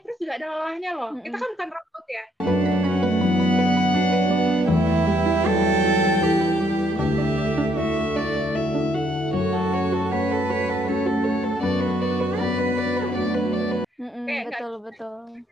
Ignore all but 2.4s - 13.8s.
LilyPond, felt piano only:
\new Staff \with { instrumentName = "Felt piano" } { \time 3/4 \key b \minor \tempo 4 = 79 fis,4 fis4 <d' fis'>4 | e,4 g4 <e' g'>4 | d,4 a4 <e' fis'>4 | fis,4 a4 <cis' fis'>4 |
fis,4 b4 <d' fis'>4 | }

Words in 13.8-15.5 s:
Mm-mm, Kayak nggak- betul betul.